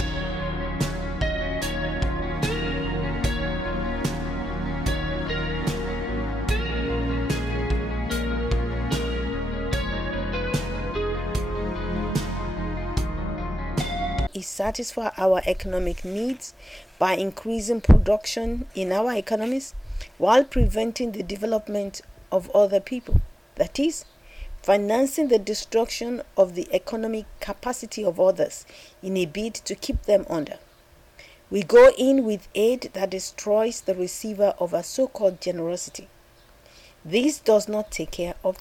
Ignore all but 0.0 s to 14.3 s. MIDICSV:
0, 0, Header, 1, 6, 480
1, 0, Start_track
1, 0, Time_signature, 4, 2, 24, 8
1, 0, Key_signature, -6, "minor"
1, 0, Tempo, 810811
1, 8447, End_track
2, 0, Start_track
2, 0, Title_t, "Electric slide guitar"
2, 0, Program_c, 0, 29
2, 0, Note_on_c, 0, 73, 85
2, 718, Note_off_c, 0, 73, 0
2, 721, Note_on_c, 0, 75, 78
2, 958, Note_off_c, 0, 75, 0
2, 960, Note_on_c, 0, 73, 76
2, 1416, Note_off_c, 0, 73, 0
2, 1440, Note_on_c, 0, 70, 73
2, 1776, Note_off_c, 0, 70, 0
2, 1923, Note_on_c, 0, 73, 89
2, 2882, Note_off_c, 0, 73, 0
2, 2889, Note_on_c, 0, 73, 73
2, 3108, Note_off_c, 0, 73, 0
2, 3135, Note_on_c, 0, 70, 72
2, 3584, Note_off_c, 0, 70, 0
2, 3850, Note_on_c, 0, 70, 78
2, 4320, Note_off_c, 0, 70, 0
2, 4322, Note_on_c, 0, 68, 77
2, 4794, Note_off_c, 0, 68, 0
2, 4797, Note_on_c, 0, 70, 73
2, 5268, Note_off_c, 0, 70, 0
2, 5275, Note_on_c, 0, 70, 83
2, 5758, Note_on_c, 0, 73, 96
2, 5772, Note_off_c, 0, 70, 0
2, 6118, Note_on_c, 0, 71, 84
2, 6130, Note_off_c, 0, 73, 0
2, 6455, Note_off_c, 0, 71, 0
2, 6485, Note_on_c, 0, 68, 69
2, 7418, Note_off_c, 0, 68, 0
2, 8172, Note_on_c, 0, 77, 90
2, 8447, Note_off_c, 0, 77, 0
2, 8447, End_track
3, 0, Start_track
3, 0, Title_t, "Clean electric guitar"
3, 0, Program_c, 1, 27
3, 0, Note_on_c, 1, 51, 68
3, 0, Note_on_c, 1, 54, 46
3, 0, Note_on_c, 1, 61, 48
3, 0, Note_on_c, 1, 65, 49
3, 114, Note_off_c, 1, 54, 0
3, 116, Note_on_c, 1, 54, 53
3, 134, Note_off_c, 1, 65, 0
3, 236, Note_on_c, 1, 65, 54
3, 353, Note_off_c, 1, 61, 0
3, 355, Note_on_c, 1, 61, 47
3, 467, Note_off_c, 1, 54, 0
3, 474, Note_on_c, 1, 54, 51
3, 594, Note_off_c, 1, 61, 0
3, 596, Note_on_c, 1, 61, 49
3, 709, Note_off_c, 1, 54, 0
3, 716, Note_on_c, 1, 54, 51
3, 832, Note_off_c, 1, 61, 0
3, 834, Note_on_c, 1, 61, 52
3, 948, Note_off_c, 1, 51, 0
3, 955, Note_on_c, 1, 51, 70
3, 1070, Note_off_c, 1, 54, 0
3, 1077, Note_on_c, 1, 54, 47
3, 1193, Note_off_c, 1, 65, 0
3, 1196, Note_on_c, 1, 65, 57
3, 1313, Note_off_c, 1, 61, 0
3, 1315, Note_on_c, 1, 61, 53
3, 1429, Note_off_c, 1, 54, 0
3, 1436, Note_on_c, 1, 54, 52
3, 1552, Note_off_c, 1, 61, 0
3, 1555, Note_on_c, 1, 61, 50
3, 1668, Note_off_c, 1, 54, 0
3, 1676, Note_on_c, 1, 54, 50
3, 1793, Note_off_c, 1, 61, 0
3, 1796, Note_on_c, 1, 61, 50
3, 1909, Note_off_c, 1, 51, 0
3, 1916, Note_on_c, 1, 51, 68
3, 2031, Note_off_c, 1, 54, 0
3, 2038, Note_on_c, 1, 54, 53
3, 2158, Note_off_c, 1, 65, 0
3, 2160, Note_on_c, 1, 65, 56
3, 2273, Note_off_c, 1, 61, 0
3, 2275, Note_on_c, 1, 61, 50
3, 2391, Note_off_c, 1, 54, 0
3, 2398, Note_on_c, 1, 54, 52
3, 2515, Note_off_c, 1, 61, 0
3, 2518, Note_on_c, 1, 61, 53
3, 2629, Note_off_c, 1, 54, 0
3, 2636, Note_on_c, 1, 54, 54
3, 2755, Note_off_c, 1, 61, 0
3, 2757, Note_on_c, 1, 61, 52
3, 2870, Note_off_c, 1, 51, 0
3, 2878, Note_on_c, 1, 51, 76
3, 2989, Note_off_c, 1, 54, 0
3, 2996, Note_on_c, 1, 54, 46
3, 3114, Note_off_c, 1, 65, 0
3, 3117, Note_on_c, 1, 65, 60
3, 3234, Note_off_c, 1, 61, 0
3, 3236, Note_on_c, 1, 61, 52
3, 3349, Note_off_c, 1, 54, 0
3, 3356, Note_on_c, 1, 54, 56
3, 3475, Note_off_c, 1, 61, 0
3, 3478, Note_on_c, 1, 61, 50
3, 3591, Note_off_c, 1, 54, 0
3, 3598, Note_on_c, 1, 54, 52
3, 3716, Note_off_c, 1, 61, 0
3, 3719, Note_on_c, 1, 61, 49
3, 3840, Note_on_c, 1, 46, 71
3, 3887, Note_off_c, 1, 51, 0
3, 3887, Note_off_c, 1, 54, 0
3, 3963, Note_on_c, 1, 56, 53
3, 4080, Note_off_c, 1, 65, 0
3, 4083, Note_on_c, 1, 65, 57
3, 4198, Note_off_c, 1, 61, 0
3, 4200, Note_on_c, 1, 61, 54
3, 4317, Note_off_c, 1, 56, 0
3, 4319, Note_on_c, 1, 56, 55
3, 4431, Note_off_c, 1, 61, 0
3, 4438, Note_on_c, 1, 61, 53
3, 4557, Note_off_c, 1, 56, 0
3, 4559, Note_on_c, 1, 56, 55
3, 4673, Note_off_c, 1, 61, 0
3, 4680, Note_on_c, 1, 61, 52
3, 4792, Note_off_c, 1, 46, 0
3, 4799, Note_on_c, 1, 46, 77
3, 4916, Note_off_c, 1, 56, 0
3, 4918, Note_on_c, 1, 56, 46
3, 5036, Note_off_c, 1, 65, 0
3, 5038, Note_on_c, 1, 65, 60
3, 5153, Note_off_c, 1, 61, 0
3, 5160, Note_on_c, 1, 61, 54
3, 5278, Note_off_c, 1, 56, 0
3, 5280, Note_on_c, 1, 56, 53
3, 5392, Note_off_c, 1, 61, 0
3, 5399, Note_on_c, 1, 61, 53
3, 5516, Note_off_c, 1, 56, 0
3, 5519, Note_on_c, 1, 56, 51
3, 5635, Note_off_c, 1, 61, 0
3, 5642, Note_on_c, 1, 61, 49
3, 5757, Note_on_c, 1, 53, 70
3, 5807, Note_off_c, 1, 46, 0
3, 5809, Note_off_c, 1, 61, 0
3, 5875, Note_on_c, 1, 63, 53
3, 5893, Note_off_c, 1, 65, 0
3, 5997, Note_on_c, 1, 71, 54
3, 6119, Note_on_c, 1, 65, 49
3, 6236, Note_off_c, 1, 63, 0
3, 6239, Note_on_c, 1, 63, 49
3, 6360, Note_off_c, 1, 65, 0
3, 6363, Note_on_c, 1, 65, 50
3, 6479, Note_off_c, 1, 63, 0
3, 6482, Note_on_c, 1, 63, 54
3, 6598, Note_off_c, 1, 65, 0
3, 6600, Note_on_c, 1, 65, 49
3, 6718, Note_off_c, 1, 53, 0
3, 6720, Note_on_c, 1, 53, 73
3, 6836, Note_off_c, 1, 63, 0
3, 6838, Note_on_c, 1, 63, 49
3, 6952, Note_off_c, 1, 71, 0
3, 6959, Note_on_c, 1, 71, 58
3, 7077, Note_off_c, 1, 65, 0
3, 7080, Note_on_c, 1, 65, 49
3, 7197, Note_off_c, 1, 63, 0
3, 7200, Note_on_c, 1, 63, 53
3, 7315, Note_off_c, 1, 65, 0
3, 7317, Note_on_c, 1, 65, 49
3, 7438, Note_off_c, 1, 63, 0
3, 7440, Note_on_c, 1, 63, 46
3, 7557, Note_off_c, 1, 65, 0
3, 7559, Note_on_c, 1, 65, 47
3, 7591, Note_off_c, 1, 56, 0
3, 7679, Note_off_c, 1, 53, 0
3, 7681, Note_on_c, 1, 51, 69
3, 7727, Note_off_c, 1, 71, 0
3, 7799, Note_on_c, 1, 54, 52
3, 7817, Note_off_c, 1, 65, 0
3, 7920, Note_on_c, 1, 65, 59
3, 7938, Note_off_c, 1, 63, 0
3, 8042, Note_on_c, 1, 61, 52
3, 8154, Note_off_c, 1, 54, 0
3, 8161, Note_on_c, 1, 54, 51
3, 8277, Note_off_c, 1, 61, 0
3, 8279, Note_on_c, 1, 61, 52
3, 8395, Note_off_c, 1, 54, 0
3, 8402, Note_on_c, 1, 54, 55
3, 8447, Note_off_c, 1, 51, 0
3, 8447, Note_off_c, 1, 54, 0
3, 8447, Note_off_c, 1, 61, 0
3, 8447, Note_off_c, 1, 65, 0
3, 8447, End_track
4, 0, Start_track
4, 0, Title_t, "Ambient pad"
4, 0, Program_c, 2, 92
4, 0, Note_on_c, 2, 51, 75
4, 0, Note_on_c, 2, 54, 79
4, 0, Note_on_c, 2, 58, 66
4, 0, Note_on_c, 2, 61, 68
4, 0, Note_on_c, 2, 65, 66
4, 3815, Note_off_c, 2, 51, 0
4, 3815, Note_off_c, 2, 54, 0
4, 3816, Note_off_c, 2, 65, 0
4, 3844, Note_on_c, 2, 56, 75
4, 5736, Note_off_c, 2, 58, 0
4, 5736, Note_off_c, 2, 61, 0
4, 5743, Note_off_c, 2, 56, 0
4, 5760, Note_on_c, 2, 53, 75
4, 5760, Note_on_c, 2, 63, 87
4, 5763, Note_on_c, 2, 56, 67
4, 7660, Note_off_c, 2, 53, 0
4, 7661, Note_off_c, 2, 63, 0
4, 7662, Note_off_c, 2, 56, 0
4, 7684, Note_on_c, 2, 58, 72
4, 7685, Note_on_c, 2, 54, 80
4, 7685, Note_on_c, 2, 65, 72
4, 7686, Note_on_c, 2, 51, 74
4, 7686, Note_on_c, 2, 61, 66
4, 8447, Note_off_c, 2, 51, 0
4, 8447, Note_off_c, 2, 54, 0
4, 8447, Note_off_c, 2, 58, 0
4, 8447, Note_off_c, 2, 61, 0
4, 8447, Note_off_c, 2, 65, 0
4, 8447, End_track
5, 0, Start_track
5, 0, Title_t, "Sub bass"
5, 0, Program_c, 3, 38
5, 0, Note_on_c, 3, 27, 97
5, 210, Note_off_c, 3, 27, 0
5, 238, Note_on_c, 3, 27, 84
5, 450, Note_off_c, 3, 27, 0
5, 478, Note_on_c, 3, 27, 88
5, 690, Note_off_c, 3, 27, 0
5, 717, Note_on_c, 3, 27, 96
5, 929, Note_off_c, 3, 27, 0
5, 959, Note_on_c, 3, 27, 89
5, 1171, Note_off_c, 3, 27, 0
5, 1198, Note_on_c, 3, 27, 81
5, 1410, Note_off_c, 3, 27, 0
5, 1438, Note_on_c, 3, 27, 91
5, 1650, Note_off_c, 3, 27, 0
5, 1681, Note_on_c, 3, 29, 88
5, 1891, Note_off_c, 3, 29, 0
5, 1917, Note_on_c, 3, 27, 107
5, 2130, Note_off_c, 3, 27, 0
5, 2160, Note_on_c, 3, 27, 95
5, 2371, Note_off_c, 3, 27, 0
5, 2399, Note_on_c, 3, 27, 96
5, 2611, Note_off_c, 3, 27, 0
5, 2640, Note_on_c, 3, 27, 85
5, 2851, Note_off_c, 3, 27, 0
5, 2880, Note_on_c, 3, 27, 98
5, 3091, Note_off_c, 3, 27, 0
5, 3118, Note_on_c, 3, 27, 82
5, 3330, Note_off_c, 3, 27, 0
5, 3358, Note_on_c, 3, 27, 88
5, 3570, Note_off_c, 3, 27, 0
5, 3602, Note_on_c, 3, 32, 79
5, 3812, Note_off_c, 3, 32, 0
5, 3841, Note_on_c, 3, 34, 102
5, 4052, Note_off_c, 3, 34, 0
5, 4082, Note_on_c, 3, 34, 96
5, 4292, Note_off_c, 3, 34, 0
5, 4325, Note_on_c, 3, 34, 102
5, 4534, Note_off_c, 3, 34, 0
5, 4560, Note_on_c, 3, 34, 86
5, 4771, Note_off_c, 3, 34, 0
5, 4805, Note_on_c, 3, 34, 98
5, 5014, Note_off_c, 3, 34, 0
5, 5042, Note_on_c, 3, 34, 86
5, 5252, Note_off_c, 3, 34, 0
5, 5282, Note_on_c, 3, 34, 94
5, 5492, Note_off_c, 3, 34, 0
5, 5523, Note_on_c, 3, 27, 85
5, 5733, Note_off_c, 3, 27, 0
5, 5761, Note_on_c, 3, 29, 96
5, 5972, Note_off_c, 3, 29, 0
5, 6002, Note_on_c, 3, 29, 93
5, 6212, Note_off_c, 3, 29, 0
5, 6241, Note_on_c, 3, 29, 89
5, 6452, Note_off_c, 3, 29, 0
5, 6480, Note_on_c, 3, 29, 92
5, 6691, Note_off_c, 3, 29, 0
5, 6718, Note_on_c, 3, 29, 92
5, 6930, Note_off_c, 3, 29, 0
5, 6959, Note_on_c, 3, 29, 78
5, 7171, Note_off_c, 3, 29, 0
5, 7197, Note_on_c, 3, 29, 95
5, 7409, Note_off_c, 3, 29, 0
5, 7438, Note_on_c, 3, 29, 82
5, 7650, Note_off_c, 3, 29, 0
5, 7679, Note_on_c, 3, 27, 103
5, 7890, Note_off_c, 3, 27, 0
5, 7921, Note_on_c, 3, 27, 96
5, 8132, Note_off_c, 3, 27, 0
5, 8160, Note_on_c, 3, 27, 97
5, 8371, Note_off_c, 3, 27, 0
5, 8397, Note_on_c, 3, 27, 93
5, 8447, Note_off_c, 3, 27, 0
5, 8447, End_track
6, 0, Start_track
6, 0, Title_t, "Drums"
6, 0, Note_on_c, 9, 36, 86
6, 57, Note_off_c, 9, 36, 0
6, 476, Note_on_c, 9, 42, 57
6, 477, Note_on_c, 9, 38, 93
6, 535, Note_off_c, 9, 42, 0
6, 536, Note_off_c, 9, 38, 0
6, 718, Note_on_c, 9, 36, 73
6, 777, Note_off_c, 9, 36, 0
6, 957, Note_on_c, 9, 42, 62
6, 1017, Note_off_c, 9, 42, 0
6, 1197, Note_on_c, 9, 36, 78
6, 1257, Note_off_c, 9, 36, 0
6, 1436, Note_on_c, 9, 42, 54
6, 1438, Note_on_c, 9, 38, 98
6, 1495, Note_off_c, 9, 42, 0
6, 1497, Note_off_c, 9, 38, 0
6, 1918, Note_on_c, 9, 36, 90
6, 1918, Note_on_c, 9, 42, 57
6, 1977, Note_off_c, 9, 36, 0
6, 1977, Note_off_c, 9, 42, 0
6, 2395, Note_on_c, 9, 42, 57
6, 2396, Note_on_c, 9, 38, 99
6, 2454, Note_off_c, 9, 42, 0
6, 2455, Note_off_c, 9, 38, 0
6, 2877, Note_on_c, 9, 42, 65
6, 2879, Note_on_c, 9, 36, 73
6, 2936, Note_off_c, 9, 42, 0
6, 2938, Note_off_c, 9, 36, 0
6, 3356, Note_on_c, 9, 42, 53
6, 3358, Note_on_c, 9, 38, 97
6, 3415, Note_off_c, 9, 42, 0
6, 3417, Note_off_c, 9, 38, 0
6, 3839, Note_on_c, 9, 42, 60
6, 3840, Note_on_c, 9, 36, 94
6, 3898, Note_off_c, 9, 42, 0
6, 3900, Note_off_c, 9, 36, 0
6, 4319, Note_on_c, 9, 42, 57
6, 4321, Note_on_c, 9, 38, 95
6, 4379, Note_off_c, 9, 42, 0
6, 4380, Note_off_c, 9, 38, 0
6, 4560, Note_on_c, 9, 36, 72
6, 4619, Note_off_c, 9, 36, 0
6, 4801, Note_on_c, 9, 42, 68
6, 4860, Note_off_c, 9, 42, 0
6, 5041, Note_on_c, 9, 36, 81
6, 5100, Note_off_c, 9, 36, 0
6, 5279, Note_on_c, 9, 42, 57
6, 5282, Note_on_c, 9, 38, 95
6, 5339, Note_off_c, 9, 42, 0
6, 5341, Note_off_c, 9, 38, 0
6, 5759, Note_on_c, 9, 42, 60
6, 5760, Note_on_c, 9, 36, 88
6, 5818, Note_off_c, 9, 42, 0
6, 5819, Note_off_c, 9, 36, 0
6, 6238, Note_on_c, 9, 42, 61
6, 6239, Note_on_c, 9, 38, 97
6, 6297, Note_off_c, 9, 42, 0
6, 6298, Note_off_c, 9, 38, 0
6, 6718, Note_on_c, 9, 42, 64
6, 6719, Note_on_c, 9, 36, 74
6, 6777, Note_off_c, 9, 42, 0
6, 6778, Note_off_c, 9, 36, 0
6, 7193, Note_on_c, 9, 42, 54
6, 7196, Note_on_c, 9, 38, 97
6, 7253, Note_off_c, 9, 42, 0
6, 7255, Note_off_c, 9, 38, 0
6, 7679, Note_on_c, 9, 36, 91
6, 7680, Note_on_c, 9, 42, 57
6, 7738, Note_off_c, 9, 36, 0
6, 7740, Note_off_c, 9, 42, 0
6, 8154, Note_on_c, 9, 42, 56
6, 8155, Note_on_c, 9, 38, 98
6, 8213, Note_off_c, 9, 42, 0
6, 8215, Note_off_c, 9, 38, 0
6, 8397, Note_on_c, 9, 36, 76
6, 8447, Note_off_c, 9, 36, 0
6, 8447, End_track
0, 0, End_of_file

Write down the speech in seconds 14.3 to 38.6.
is satisfy our economic needs by increasing production in our economies while preventing the development of other people. That is, financing the destruction of the economic capacity of others in a bid to keep them under. We go in with aid that destroys the receiver of our so called generosity. This does not take care of